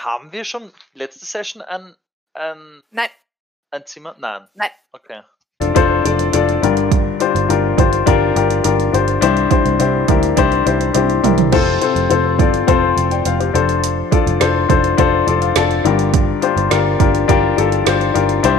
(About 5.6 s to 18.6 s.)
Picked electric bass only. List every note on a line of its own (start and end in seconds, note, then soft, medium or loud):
5.60 5.71 F1 medium
5.76 6.00 F1 medium
6.05 6.29 F1 medium
6.34 6.57 F1 medium
6.63 7.10 G1 medium
7.35 7.47 G1 medium
7.49 7.73 G1 medium
7.78 8.02 G1 medium
8.07 8.31 G1 medium
8.36 8.59 G1 medium
8.65 8.88 G1 medium
8.93 9.17 G1 medium
9.22 9.46 C2 medium
9.65 9.77 C2 medium
9.80 10.03 C2 medium
10.09 10.32 D2 medium
10.37 10.61 C2 medium
10.66 10.90 C2 medium
10.95 11.19 C2 medium
11.24 11.54 C2 medium
11.53 11.76 F1 medium
11.96 12.08 F1 medium
12.10 12.39 F1 medium
12.39 12.63 G1 medium
12.68 12.92 F1 medium
12.97 13.20 F1 medium
13.25 13.49 F1 medium
13.54 14.02 F1 medium
14.26 14.38 F1 medium
14.41 14.65 F1 medium
14.70 14.93 F1 medium
14.98 15.22 F1 medium
15.27 15.51 F1 medium
15.56 15.80 F1 medium
15.85 16.32 G1 medium
16.56 16.68 G1 medium
16.71 16.95 G1 medium
17.00 17.24 G1 medium
17.29 17.52 G1 medium
17.58 17.81 G1 medium
17.86 18.10 G1 medium
18.15 18.39 G1 medium
18.44 18.58 C2 medium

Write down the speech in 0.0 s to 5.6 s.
Haben wir schon letzte Session ein, ein, Nein, ein Zimmer? Nein. Nein. Okay.